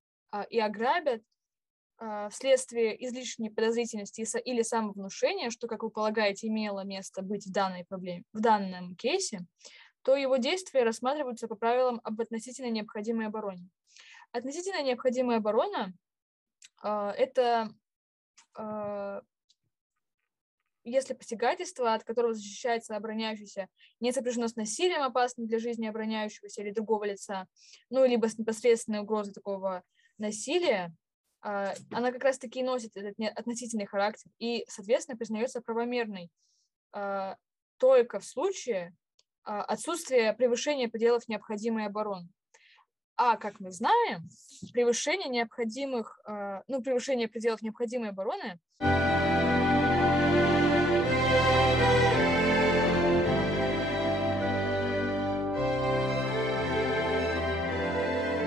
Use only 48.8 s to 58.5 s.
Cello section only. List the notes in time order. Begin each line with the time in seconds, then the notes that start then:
48.82 E4
49.53 D4
49.90 F4
51.04 C5
51.78 B4
52.14 A4
52.88 F4
53.25 E4
55.54 C5
56.28 A4
57.35 G4
57.69 B4
58.39 A4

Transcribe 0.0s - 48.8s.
а, и ограбят а, вследствие излишней подозрительности или самовнушения, что, как вы полагаете, имело место быть в данной проблеме, в данном кейсе, то его действия рассматриваются по правилам об относительно необходимой обороне. Относительно необходимая оборона э,– это э, если посягательство, от которого защищается обороняющийся, не сопряжено с насилием, опасным для жизни обороняющегося или другого лица, ну, либо с непосредственной угрозой такого насилия, э, она как раз-таки носит этот относительный характер и, соответственно, признается правомерной э, только в случае, а, отсутствие превышения пределов необходимой обороны. А, как мы знаем, превышение необходимых, а, ну, превышение пределов необходимой обороны